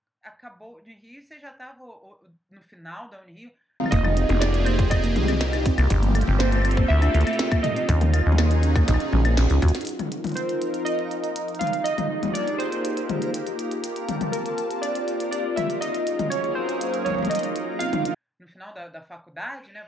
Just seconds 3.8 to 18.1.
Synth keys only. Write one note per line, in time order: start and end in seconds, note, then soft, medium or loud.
3.80 3.94 F5 loud
3.91 4.43 D#5 loud
4.40 4.67 D5 loud
4.65 4.91 C5 medium
4.90 5.61 D#5 medium
6.39 6.90 C5 medium
6.88 7.66 E5 loud
7.63 9.33 D#5 loud
10.35 10.82 C5 medium
10.85 11.62 D#5 medium
11.59 11.85 F5 medium
11.84 12.36 D#5 loud
12.33 12.60 D5 medium
12.58 13.29 C5 medium
14.32 14.84 A#4 medium
14.82 15.30 D5 medium
15.31 15.57 D5 medium
15.56 15.68 E5 medium
15.81 16.28 D#5 medium
16.30 16.54 C#5 medium
16.55 17.07 C5 medium
17.05 17.31 C#5 medium
17.30 17.81 D#5 medium
17.79 18.15 F5 loud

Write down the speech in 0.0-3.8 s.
acabou de Rio, você já estava no final da Unirio,